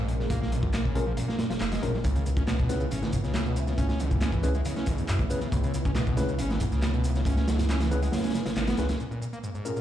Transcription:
Already playing: A#1 C#3 G#3 A#3
0.08 A#2, closed hi-hat
0.20 A#2, snare
0.30 A#1 A#3, kick, closed hi-hat, high conga
0.41 A#3, snare
0.52 A#2, closed hi-hat
0.63 A#1, kick, high conga
0.73 A#3, snare, clap, closed hi-hat
0.84 C#3, kick
0.95 A#2 C#4 F4 G#4 A#4, closed hi-hat, high conga
1.07 F3
1.17 A#2, closed hi-hat, low conga
1.28 A#3, snare
1.38 A#2, snare, closed hi-hat, high conga
1.50 F1 F3, snare, closed hi-hat
1.60 F1 A#3, snare, clap, closed hi-hat
1.71 G#3, snare, closed hi-hat, high conga
1.82 A#1 A#2 C#4 F4 G#4 A#4, closed hi-hat
1.93 A#3, snare
2.04 C#2 C#3 B3 E4, kick, closed hi-hat, high conga, shaker
2.15 C#3, closed hi-hat, shaker
2.26 C#3, closed hi-hat, shaker
2.37 C#4, kick, high conga, shaker
2.47 B2, snare, clap, closed hi-hat, shaker
2.59 B2, kick, shaker
2.69 C#3 C#4 E4 G#4 B4, snare, closed hi-hat, high conga, shaker
2.80 C#3, shaker
2.91 G#1 C#4, closed hi-hat, low conga, shaker
3.02 C#3, snare, shaker
3.13 C#2 C#3, kick, closed hi-hat, high conga, shaker
3.24 C#3, snare, shaker
3.34 C#3, snare, clap, closed hi-hat, shaker
3.46 B2, high conga, shaker
3.56 C#3, closed hi-hat, shaker
3.67 C#3, snare, shaker
3.78 C#2 C#4, kick, closed hi-hat, high conga, shaker
3.89 C#4, snare, shaker
4.00 C#3, closed hi-hat, shaker
4.11 C#2, kick, high conga, shaker
4.21 C#4, snare, clap, closed hi-hat, shaker
4.32 E3, kick, shaker
4.43 C#3 C#4 E4 G#4 B4, closed hi-hat, high conga, shaker
4.55 G#3, shaker
4.65 C#3, closed hi-hat, low conga, shaker
4.76 C#4, snare, shaker
4.86 C#3, kick, closed hi-hat, high conga, shaker
4.98 C#2 F#2, closed hi-hat, shaker
5.08 F#2 C#3, clap, closed hi-hat, shaker
5.19 E3, kick, high conga, shaker
5.30 C#3 C#4 E4 G#4 B4, closed hi-hat, shaker
5.40 C#3, snare, shaker
5.52 C#2 C#3, kick, closed hi-hat, high conga, shaker
5.63 C#3, closed hi-hat, shaker
5.74 C#3, closed hi-hat, shaker
5.84 C#4, kick, high conga, shaker
5.95 B2, snare, clap, closed hi-hat, shaker
6.07 B2, kick, shaker
6.17 C#3 C#4 E4 G#4 B4, snare, closed hi-hat, high conga, shaker
6.29 C#3, shaker
6.38 G#1 C#4, closed hi-hat, low conga, shaker
6.50 C#3, snare, shaker
6.60 C#2 C#3, kick, closed hi-hat, high conga, shaker
6.72 C#3, snare, shaker
6.82 C#3, snare, clap, closed hi-hat, shaker
6.94 B2, high conga, shaker
7.04 C#3, closed hi-hat, shaker
7.15 C#3, snare, shaker
7.25 C#2 C#4, kick, closed hi-hat, high conga, shaker
7.37 C#4, snare, shaker
7.48 C#3, snare, closed hi-hat, shaker
7.58 C#2, snare, closed hi-hat, high conga, shaker
7.69 C#4, snare, clap, closed hi-hat, shaker
7.80 E3, snare, closed hi-hat, shaker
7.91 C#3 C#4 E4 G#4 B4, closed hi-hat, high conga, shaker
8.02 G#3, closed hi-hat, shaker
8.12 C#3, snare, closed hi-hat, low conga, shaker
8.18 snare, closed hi-hat
8.24 C#4, snare, closed hi-hat, shaker
8.30 snare, closed hi-hat
8.34 C#3, snare, closed hi-hat, high conga, shaker
8.46 G#1 C#3, snare, closed hi-hat, shaker
8.56 G#1 C#3, snare, clap, closed hi-hat, shaker
8.67 B3, snare, closed hi-hat, high conga, shaker
8.77 C#2 D#3 C#4 E4 G#4 B4, snare, closed hi-hat, shaker
8.89 C#4, snare, closed hi-hat, shaker
9.00 A#2 G#3 C#4, shaker
9.11 A#2, shaker
9.21 A#2, shaker
9.33 A#3, shaker
9.44 G#2, shaker
9.54 G#2, shaker
9.65 A#2 C#4 F4 G#4 A#4, shaker
9.76 A#2, shaker

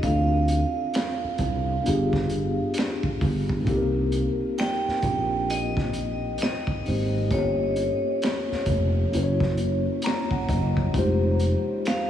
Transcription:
0.01 D2 C4 D4 F5, kick, closed hi-hat
0.05 F4 A4
0.48 closed hi-hat
0.94 finger snap, snare, closed hi-hat
1.24 muted fretless electric bass stroke
1.38 C2, kick, closed hi-hat
1.82 B3 D4 F4, closed hi-hat
1.87 G1 G4 G#4
2.13 kick, snare
2.29 closed hi-hat
2.74 closed hi-hat
2.78 finger snap, snare
3.03 muted fretless electric bass stroke, kick
3.21 G1, kick, open hi-hat
3.49 kick
3.65 C2 A#3 C4 D#4, kick, closed hi-hat
3.69 G4 A4
3.77 A#4
4.12 closed hi-hat
4.58 G5, finger snap, snare, closed hi-hat
4.88 muted fretless electric bass stroke, snare
5.02 A#1, kick, closed hi-hat
5.50 D#5, closed hi-hat
5.77 kick, snare
5.93 closed hi-hat
6.38 closed hi-hat
6.42 D#5, finger snap, snare
6.67 kick
6.85 G#1 A#3 C4 D#4 G4 C5, open hi-hat
7.29 G1 A#3 C#4 F4 C#5, kick, closed hi-hat
7.33 G4 A4
7.76 closed hi-hat
8.22 finger snap, snare, closed hi-hat
8.52 muted fretless electric bass stroke, snare
8.66 F1, kick, closed hi-hat
9.11 A#3 C#4 E4, closed hi-hat
9.15 F#1 F#4 B4
9.23 C#5
9.40 kick, snare
9.57 closed hi-hat
10.02 A#5, closed hi-hat
10.06 finger snap, snare
10.31 F#5, kick
10.49 F#1 D#5, kick, closed hi-hat
10.77 kick
10.92 F1 G3 D#4 F4, kick, closed hi-hat
10.97 G#3 G4 C5
11.39 closed hi-hat
11.85 F5, finger snap, snare, closed hi-hat

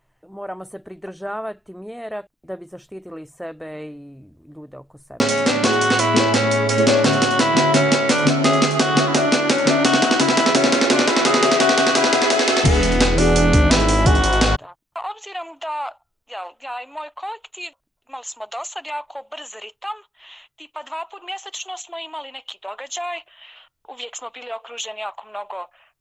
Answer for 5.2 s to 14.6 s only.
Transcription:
Already playing: A2 A3 B3 E4 G#4 C#5, riser
5.29 C#4, closed hi-hat
5.38 closed hi-hat
5.46 D4, snare, closed hi-hat
5.62 A3 E4 F#4 G#4 C#5, snare, closed hi-hat
5.73 closed hi-hat
5.81 closed hi-hat
5.90 snare, closed hi-hat
5.99 E4, closed hi-hat
6.13 A3 E4 G#4, snare, closed hi-hat
6.19 C#5
6.34 C#4, snare, closed hi-hat
6.51 closed hi-hat
6.69 C#4, closed hi-hat
6.77 A3 E4 G#4 C#5, closed hi-hat
6.86 A3 D4 E4 G#4 C#5, snare, closed hi-hat
7.03 D3 C#4 E4 F#4 A4 E5, snare, closed hi-hat
7.13 closed hi-hat
7.22 snare, closed hi-hat
7.31 closed hi-hat
7.39 E4, snare, closed hi-hat
7.54 D3 C#4 F#4, snare, closed hi-hat
7.59 E5
7.73 D3 C#4 F#4 E5, snare, closed hi-hat
7.92 snare, closed hi-hat
8.09 D4, snare, closed hi-hat
8.18 closed hi-hat
8.24 D3 C#4 F#4, snare, closed hi-hat
8.30 E5
8.43 D3 C#4 F#4 G#4 E5, snare, closed hi-hat
8.53 closed hi-hat
8.62 snare, closed hi-hat
8.71 G#4, closed hi-hat
8.79 F#4, snare, closed hi-hat
8.94 D3 C#4 F#4, snare, closed hi-hat
9.00 E5
9.08 E4
9.13 D3 C#4 D4 F#4 E5, snare, closed hi-hat
9.32 snare, closed hi-hat
9.50 C#4, snare, closed hi-hat
9.58 closed hi-hat
9.64 D3 C#4 D4 F#4, snare, closed hi-hat
9.70 E5
9.84 C#3 E3 B3 C#4 F#4 G#4 E5, snare, closed hi-hat
9.94 snare, closed hi-hat
10.02 snare, closed hi-hat
10.11 snare, closed hi-hat
10.19 C#3 C#4 E4 F#4 E5, snare, closed hi-hat
10.29 snare
10.37 snare, closed hi-hat
10.46 snare
10.54 C#3 C#4 F#4 E5, snare, closed hi-hat
10.64 snare
10.72 snare, closed hi-hat
10.81 snare
10.89 C#3 C#4 D4 F#4 E5, snare, closed hi-hat
10.99 snare, closed hi-hat
11.08 E4, snare, closed hi-hat
11.16 snare
11.24 C#3 C#4 F#4 G#4 E5, snare, closed hi-hat
11.34 snare, closed hi-hat
11.42 C#3 C#4 F#4 E5, snare, closed hi-hat
11.51 snare, closed hi-hat
11.59 C#3 C#4 F#4 E5, snare, closed hi-hat
11.69 snare
11.77 C#3 C#4 F#4 E5, snare, closed hi-hat
11.87 snare
11.94 C#3 C#4 E4 F#4 E5, snare, closed hi-hat, swell
12.04 snare
12.11 C#3 C#4 F#4 E5, snare, closed hi-hat
12.22 snare
12.29 C#3 C#4 F#4 E5, snare, closed hi-hat
12.39 snare, closed hi-hat
12.46 C#3 C#4 F#4 E5, snare, closed hi-hat
12.57 snare
12.64 E1 E3 B3 D4 F#4 G#4, kick, closed hi-hat, crash
12.74 closed hi-hat
12.83 closed hi-hat
12.92 closed hi-hat
13.01 snare, closed hi-hat
13.15 E3 D4 F#4, open hi-hat
13.21 G#4
13.36 closed hi-hat
13.53 G#1, kick, closed hi-hat
13.63 G#1
13.71 E4, snare, closed hi-hat
13.80 closed hi-hat
13.89 open hi-hat
14.05 E3 D4 F#4 G#4, kick, closed hi-hat
14.15 closed hi-hat
14.24 closed hi-hat
14.33 closed hi-hat
14.41 snare, closed hi-hat

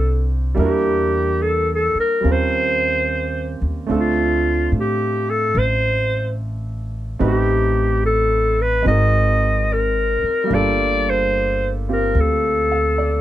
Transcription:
Already playing: C2 G3 C4 D4 F4 G4 A4
0.55 E2 G3 A#3 D4 E4
0.59 G4 A#4
1.43 A4
1.75 A4
1.95 muted upright bass stroke
2.00 A#4
2.21 D#2 G3 C4 C#4
2.25 F4 A#4
2.32 C5
3.61 D#2
3.87 D2 A3 C4 D4 F4
3.91 A4
3.98 F4
4.72 A2
4.80 G4
5.30 A4
5.55 A1 C5
7.19 A1 A3 C4 D#4 G4 B4
7.25 G4
8.06 A4
8.62 B4
8.83 G#1 G#3 C4 D#4 F#4
8.88 A#4 D#5
9.73 A#4
10.23 muted upright bass stroke
10.44 G3 A#3
10.50 G1 D4 F4
10.54 A4 D5
11.10 C5
11.89 C4 F4 G4 A#4
12.15 D2
12.20 A4
12.72 F5
12.98 D5

